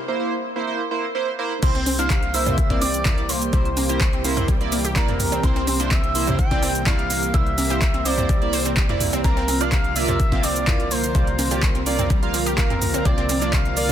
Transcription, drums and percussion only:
1.63 kick, closed hi-hat, crash, cabasa
1.75 closed hi-hat
1.86 open hi-hat, high conga, cabasa
1.99 closed hi-hat, cabasa
2.10 kick, clap, closed hi-hat, cabasa
2.23 closed hi-hat
2.34 open hi-hat, cabasa
2.46 closed hi-hat, mid tom, high bongo, cabasa
2.58 kick, closed hi-hat, cabasa
2.70 kick, closed hi-hat
2.82 open hi-hat, cabasa
2.94 closed hi-hat, cabasa
3.05 kick, clap, closed hi-hat, mid tom, cabasa
3.18 closed hi-hat
3.29 open hi-hat, cabasa
3.42 closed hi-hat, cabasa
3.53 kick, closed hi-hat, cabasa
3.65 closed hi-hat
3.77 open hi-hat, high conga, cabasa
3.89 closed hi-hat, cabasa
4.01 kick, clap, closed hi-hat, cabasa
4.13 closed hi-hat
4.24 open hi-hat, high conga, cabasa
4.37 closed hi-hat, mid tom, cabasa
4.48 kick, closed hi-hat, cabasa
4.61 closed hi-hat
4.72 open hi-hat, cabasa
4.85 closed hi-hat, cabasa
4.96 kick, clap, closed hi-hat, cabasa
5.08 closed hi-hat, mid tom
5.20 mid tom, open hi-hat, cabasa
5.32 closed hi-hat, high bongo, cabasa
5.44 kick, closed hi-hat, cabasa
5.56 closed hi-hat
5.67 open hi-hat, high conga, cabasa
5.80 closed hi-hat, cabasa
5.91 kick, clap, closed hi-hat, cabasa
6.04 closed hi-hat
6.15 open hi-hat, cabasa
6.27 mid tom, high bongo, cabasa
6.39 kick, closed hi-hat, cabasa
6.51 kick, closed hi-hat
6.63 open hi-hat, cabasa
6.75 closed hi-hat, cabasa
6.86 kick, clap, closed hi-hat, mid tom, cabasa
6.99 closed hi-hat
7.10 open hi-hat, cabasa
7.23 closed hi-hat, cabasa
7.34 kick, closed hi-hat, cabasa
7.46 closed hi-hat
7.58 open hi-hat, high conga, cabasa
7.70 closed hi-hat, cabasa
7.82 kick, clap, closed hi-hat, cabasa
7.94 closed hi-hat
8.05 open hi-hat, high conga, cabasa
8.18 mid tom, high bongo, cabasa
8.29 kick, closed hi-hat, cabasa
8.42 closed hi-hat
8.53 open hi-hat, cabasa
8.65 closed hi-hat, cabasa
8.77 kick, clap, closed hi-hat, cabasa
8.89 closed hi-hat, mid tom
9.01 mid tom, open hi-hat, cabasa
9.13 closed hi-hat, high bongo, cabasa
9.24 kick, closed hi-hat, cabasa
9.37 closed hi-hat
9.48 open hi-hat, high conga, cabasa
9.61 closed hi-hat, cabasa
9.72 kick, clap, closed hi-hat, cabasa
9.84 closed hi-hat
9.96 open hi-hat, cabasa
10.08 mid tom, high bongo, cabasa
10.20 kick, closed hi-hat, cabasa
10.32 kick, closed hi-hat
10.43 open hi-hat, cabasa
10.56 closed hi-hat, cabasa
10.67 kick, clap, closed hi-hat, mid tom, cabasa
10.80 closed hi-hat
10.91 open hi-hat, cabasa
11.04 closed hi-hat, cabasa
11.15 kick, closed hi-hat, cabasa
11.27 closed hi-hat
11.39 open hi-hat, high conga, cabasa
11.51 closed hi-hat, cabasa
11.63 kick, clap, closed hi-hat, cabasa
11.75 closed hi-hat
11.86 open hi-hat, high conga, cabasa
11.99 closed hi-hat, mid tom, cabasa
12.10 kick, closed hi-hat, cabasa
12.23 closed hi-hat
12.34 open hi-hat, cabasa
12.46 closed hi-hat, cabasa
12.58 kick, clap, closed hi-hat, cabasa
12.70 closed hi-hat, mid tom
12.82 mid tom, open hi-hat, cabasa
12.94 closed hi-hat, high bongo, cabasa
13.05 kick, closed hi-hat, cabasa
13.18 closed hi-hat
13.29 open hi-hat, high conga, cabasa
13.42 closed hi-hat, cabasa
13.53 kick, clap, closed hi-hat, cabasa
13.65 closed hi-hat
13.77 open hi-hat, cabasa

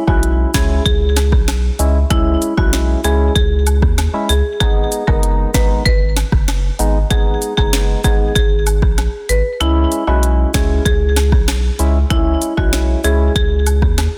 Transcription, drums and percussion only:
0.08 kick, high woodblock
0.23 closed hi-hat
0.54 kick, snare, closed hi-hat, cabasa
0.86 kick, closed hi-hat
1.17 snare, closed hi-hat, cabasa, high woodblock
1.32 kick, cross-stick
1.48 snare, closed hi-hat, high woodblock
1.79 closed hi-hat, cabasa
2.10 kick, closed hi-hat, high woodblock
2.42 closed hi-hat, cabasa
2.58 kick, high woodblock
2.73 snare, closed hi-hat
3.04 closed hi-hat, cabasa
3.36 kick, closed hi-hat
3.67 closed hi-hat, cabasa, high woodblock
3.82 kick, cross-stick
3.98 snare, closed hi-hat, high woodblock
4.29 closed hi-hat, cabasa
4.61 kick, closed hi-hat, high woodblock
4.92 closed hi-hat, cabasa
5.08 kick, high woodblock
5.23 closed hi-hat
5.54 kick, snare, closed hi-hat, cabasa
5.86 kick, closed hi-hat
6.17 snare, closed hi-hat, cabasa, high woodblock
6.32 kick, cross-stick
6.48 snare, closed hi-hat, high woodblock
6.79 closed hi-hat, cabasa
7.10 kick, closed hi-hat, high woodblock
7.42 closed hi-hat, cabasa
7.58 kick, high woodblock
7.73 snare, closed hi-hat
8.04 kick, closed hi-hat, cabasa
8.36 kick, closed hi-hat
8.67 closed hi-hat, cabasa, high woodblock
8.82 kick, cross-stick
8.98 snare, closed hi-hat, high woodblock
9.29 closed hi-hat, cabasa
9.60 closed hi-hat, high woodblock
9.92 closed hi-hat, cabasa
10.08 high woodblock
10.23 closed hi-hat
10.54 kick, snare, closed hi-hat, cabasa
10.86 kick, closed hi-hat
11.16 snare, closed hi-hat, cabasa, high woodblock
11.32 kick, cross-stick
11.48 snare, closed hi-hat, high woodblock
11.79 closed hi-hat, cabasa
12.10 kick, closed hi-hat, high woodblock
12.42 closed hi-hat, cabasa
12.58 kick, high woodblock
12.73 snare, closed hi-hat
13.04 closed hi-hat, cabasa
13.36 kick, closed hi-hat
13.66 closed hi-hat, cabasa, high woodblock
13.82 kick, cross-stick
13.98 snare, closed hi-hat, high woodblock

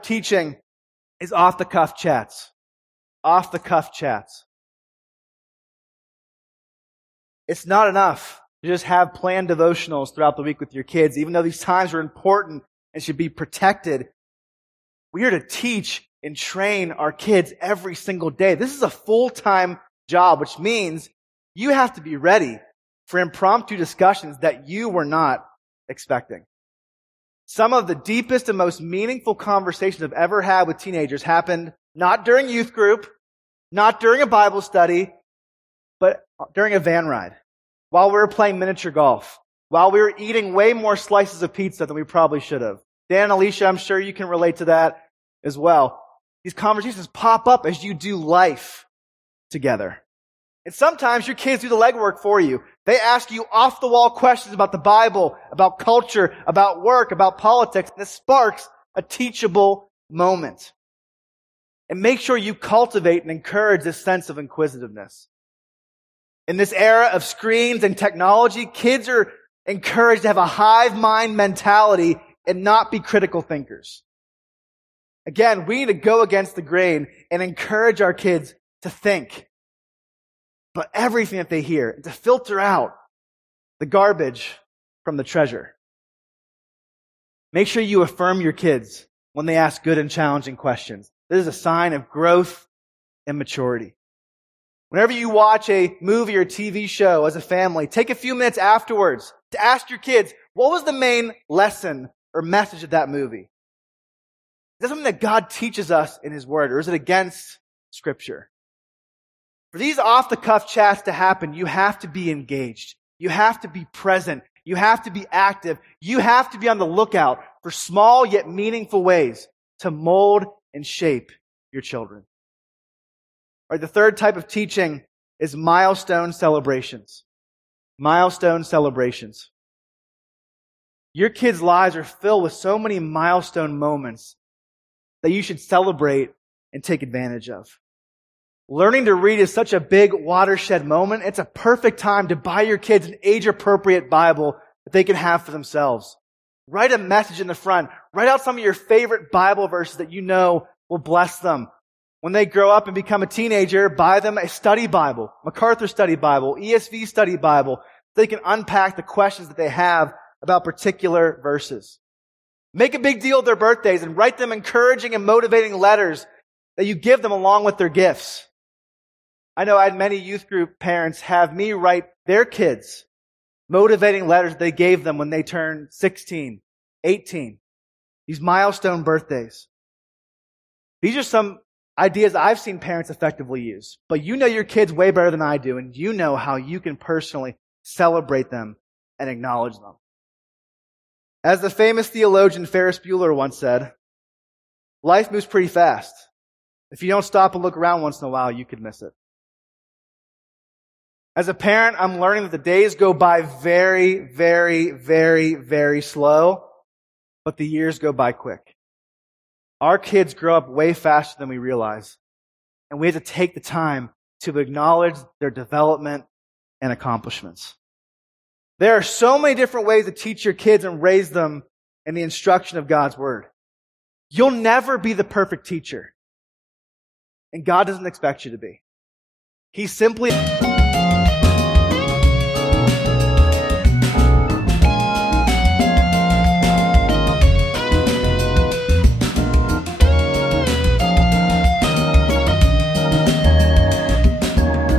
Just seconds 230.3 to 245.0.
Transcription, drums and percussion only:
230.46 ride
230.61 hi-hat pedal, high conga
230.78 kick, ride
230.93 hi-hat pedal, ride, muted conga
231.11 ride
231.26 kick, hi-hat pedal
231.43 snare, ride
231.58 hi-hat pedal, ride, high conga
231.75 kick, ride
231.90 hi-hat pedal, muted conga, high conga
232.08 snare, ride
232.23 kick, hi-hat pedal, ride, muted conga
232.40 ride
232.55 snare, hi-hat pedal, muted conga
232.73 ride
232.87 snare, hi-hat pedal, ride, high conga
233.06 ride
233.20 hi-hat pedal
233.37 kick, snare, ride
233.52 hi-hat pedal, ride, muted conga
233.70 ride
233.85 kick, hi-hat pedal, high conga
234.02 snare, ride
234.17 snare, hi-hat pedal, high conga
234.50 hi-hat pedal, mid tom, muted conga
234.68 snare
234.82 kick, hi-hat pedal, ride, muted conga
235.00 ride
235.15 snare, hi-hat pedal, muted conga
235.32 ride
235.47 snare, hi-hat pedal, ride
235.65 ride
235.79 hi-hat pedal, high conga
235.97 kick, ride
236.12 hi-hat pedal, ride, muted conga
236.30 snare, ride
236.44 kick, hi-hat pedal
236.62 snare, ride
236.77 hi-hat pedal, ride, high conga
236.94 kick, ride
237.09 hi-hat pedal, muted conga, high conga
237.27 ride
237.41 kick, hi-hat pedal, ride, muted conga
237.59 ride
237.74 snare, hi-hat pedal, muted conga
237.92 snare, ride
238.07 snare, hi-hat pedal, ride, high conga
238.24 ride
238.39 hi-hat pedal
238.57 kick, ride
238.71 hi-hat pedal, ride, muted conga
238.89 snare, ride
239.04 kick, hi-hat pedal, high conga
239.21 snare, ride
239.36 hi-hat pedal, ride, high conga
239.53 kick, ride
239.68 hi-hat pedal, muted conga
239.86 snare, ride
240.01 kick, hi-hat pedal, ride, muted conga
240.19 ride
240.34 snare, hi-hat pedal, muted conga
240.51 ride
240.67 snare, hi-hat pedal, ride
240.84 ride
240.99 hi-hat pedal
241.17 kick, ride
241.32 hi-hat pedal, ride, muted conga
241.50 snare, ride
241.64 kick, hi-hat pedal
241.82 snare, ride
241.96 hi-hat pedal, ride, high conga
242.14 kick, ride
242.29 hi-hat pedal, muted conga, high conga
242.46 ride
242.61 kick, hi-hat pedal, ride, muted conga
242.80 ride
242.95 snare, hi-hat pedal, muted conga, low conga
243.12 snare, ride
243.26 snare, hi-hat pedal, ride, high conga
243.44 ride
243.59 hi-hat pedal, low conga
243.76 kick, ride
243.91 hi-hat pedal, ride, muted conga
244.09 snare, ride
244.24 kick, hi-hat pedal, high conga
244.42 snare, ride
244.57 kick, hi-hat pedal, high conga
244.74 mid tom
244.89 hi-hat pedal, mid tom, muted conga

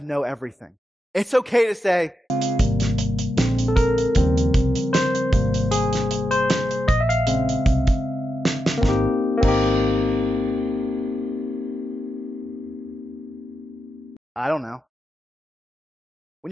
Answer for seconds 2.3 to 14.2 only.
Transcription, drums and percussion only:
2.41 closed hi-hat
2.59 kick, closed hi-hat
2.80 snare, closed hi-hat
2.98 closed hi-hat
3.19 closed hi-hat
3.38 snare, closed hi-hat
3.58 closed hi-hat
3.77 kick, closed hi-hat
3.98 closed hi-hat
4.15 kick, closed hi-hat
4.37 closed hi-hat
4.54 kick, closed hi-hat
4.75 closed hi-hat
4.94 snare, closed hi-hat
5.15 closed hi-hat
5.33 kick, closed hi-hat
5.54 closed hi-hat
5.72 closed hi-hat
5.93 snare, closed hi-hat
6.11 closed hi-hat
6.31 closed hi-hat
6.50 snare, closed hi-hat
6.71 closed hi-hat
6.89 kick, closed hi-hat
7.10 closed hi-hat
7.27 closed hi-hat
7.49 closed hi-hat
7.66 kick, closed hi-hat
7.87 kick, closed hi-hat
8.45 snare
8.66 snare
8.83 kick, snare
9.43 kick, crash

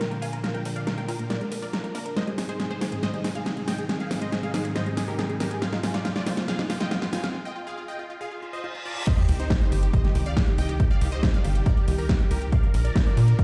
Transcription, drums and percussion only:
0.01 snare, closed hi-hat
0.12 closed hi-hat
0.22 open hi-hat
0.33 closed hi-hat
0.44 snare, closed hi-hat
0.55 closed hi-hat
0.65 open hi-hat
0.76 closed hi-hat
0.87 snare, closed hi-hat
0.98 closed hi-hat
1.09 open hi-hat
1.19 closed hi-hat
1.30 snare, closed hi-hat
1.41 closed hi-hat
1.52 open hi-hat
1.63 open hi-hat
1.73 snare, closed hi-hat
1.84 closed hi-hat
1.95 open hi-hat
2.06 closed hi-hat
2.17 snare, closed hi-hat
2.27 closed hi-hat
2.38 snare, open hi-hat
2.49 closed hi-hat
2.60 snare, closed hi-hat
2.71 closed hi-hat
2.81 snare, open hi-hat
2.92 closed hi-hat
3.03 snare, closed hi-hat
3.14 closed hi-hat
3.24 snare, open hi-hat
3.35 closed hi-hat
3.46 snare, closed hi-hat
3.57 closed hi-hat
3.68 snare, open hi-hat
3.78 closed hi-hat
3.89 snare, closed hi-hat
4.00 closed hi-hat
4.11 snare, open hi-hat
4.22 closed hi-hat
4.32 snare, closed hi-hat
4.43 closed hi-hat
4.54 snare, open hi-hat
4.65 closed hi-hat
4.76 snare, closed hi-hat
4.86 closed hi-hat
4.97 snare, open hi-hat
5.08 open hi-hat
5.19 snare, closed hi-hat
5.30 closed hi-hat
5.40 snare, open hi-hat
5.51 closed hi-hat
5.62 snare, closed hi-hat
5.73 snare, closed hi-hat
5.83 snare, open hi-hat
5.94 snare, closed hi-hat
6.05 snare, closed hi-hat
6.16 snare, closed hi-hat
6.26 snare, open hi-hat
6.37 snare, closed hi-hat
6.48 snare, closed hi-hat
6.59 snare, closed hi-hat
6.70 snare, open hi-hat
6.81 snare, closed hi-hat
6.91 snare, closed hi-hat
7.02 snare, closed hi-hat
7.13 snare, open hi-hat
7.24 snare, closed hi-hat
9.07 kick, closed hi-hat, crash
9.18 closed hi-hat
9.29 open hi-hat
9.40 closed hi-hat
9.50 kick, snare, closed hi-hat
9.61 closed hi-hat
9.72 open hi-hat
9.83 closed hi-hat
9.93 kick, closed hi-hat
10.04 snare, closed hi-hat
10.15 open hi-hat
10.26 closed hi-hat
10.37 kick, snare, closed hi-hat
10.47 closed hi-hat
10.58 open hi-hat
10.69 closed hi-hat
10.80 kick, closed hi-hat
10.91 closed hi-hat
11.01 open hi-hat
11.12 closed hi-hat
11.23 kick, snare, closed hi-hat
11.34 closed hi-hat
11.45 open hi-hat
11.55 closed hi-hat
11.66 kick, closed hi-hat
11.77 closed hi-hat
11.88 open hi-hat
11.98 open hi-hat
12.09 kick, snare, closed hi-hat
12.20 closed hi-hat
12.31 open hi-hat
12.42 closed hi-hat
12.52 kick, closed hi-hat
12.63 closed hi-hat
12.74 open hi-hat
12.85 closed hi-hat
12.96 kick, snare, closed hi-hat
13.06 closed hi-hat
13.17 open hi-hat
13.28 closed hi-hat
13.39 kick, closed hi-hat

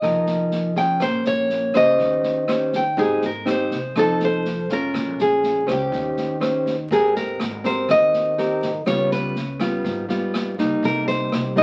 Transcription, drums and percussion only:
0.02 kick, cross-stick, snare
0.26 snare
0.51 snare
0.76 kick, snare
1.00 kick, cross-stick, snare
1.25 snare
1.50 snare
1.74 kick, cross-stick, snare
1.99 kick, snare
2.23 snare
2.48 cross-stick, snare
2.73 kick, snare
2.97 kick, snare
3.22 snare
3.47 cross-stick, snare
3.71 kick, snare
3.96 kick, cross-stick, snare
4.20 snare
4.45 snare
4.69 kick, snare
4.94 kick, cross-stick, snare
5.19 snare
5.43 snare
5.68 kick, cross-stick, snare
5.92 kick, snare
6.17 snare
6.41 cross-stick, snare
6.66 kick, snare
6.91 kick, snare
7.16 snare
7.40 cross-stick, snare
7.64 kick, snare
7.89 kick, cross-stick, snare
8.13 snare
8.38 snare
8.62 kick, snare
8.86 kick, cross-stick, snare
9.11 snare
9.36 snare
9.60 kick, cross-stick, snare
9.84 kick, snare
10.09 snare
10.34 cross-stick, snare
10.58 kick, snare
10.83 kick, snare
11.08 snare
11.32 cross-stick, snare
11.56 kick, snare

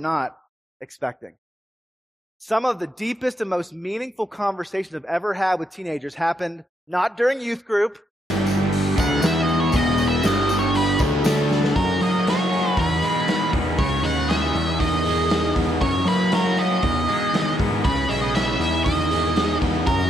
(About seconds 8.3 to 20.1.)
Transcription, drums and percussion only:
8.46 tambourine
8.72 open hi-hat, tambourine
8.98 kick, tambourine
9.12 snare
9.22 snare, open hi-hat, tambourine
9.49 tambourine
9.72 kick, open hi-hat, tambourine
9.98 tambourine
10.23 snare, open hi-hat, tambourine
10.49 tambourine
10.74 open hi-hat, tambourine
10.99 kick, tambourine
11.24 snare, open hi-hat, tambourine
11.51 snare, tambourine
11.64 snare
11.76 kick, open hi-hat
12.01 open hi-hat
12.27 snare, open hi-hat
12.52 open hi-hat
12.77 kick, open hi-hat
13.02 open hi-hat
13.28 snare, open hi-hat
13.53 kick, open hi-hat
13.78 kick, open hi-hat
14.04 open hi-hat
14.30 snare, open hi-hat
14.56 open hi-hat
14.80 kick, open hi-hat
15.06 open hi-hat
15.30 snare, open hi-hat
15.56 kick, open hi-hat
15.81 kick, open hi-hat
16.07 open hi-hat
16.32 snare, open hi-hat
16.57 open hi-hat
16.83 kick, open hi-hat
17.08 open hi-hat
17.34 snare, open hi-hat
17.60 kick, open hi-hat
17.85 kick, open hi-hat
18.11 open hi-hat
18.35 snare, open hi-hat
18.61 open hi-hat
18.86 kick, open hi-hat
19.11 open hi-hat
19.36 snare, open hi-hat
19.62 kick, open hi-hat
19.86 kick, open hi-hat, tambourine
20.00 tambourine

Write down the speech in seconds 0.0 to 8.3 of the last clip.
not expecting. Some of the deepest and most meaningful conversations I've ever had with teenagers happened not during youth group,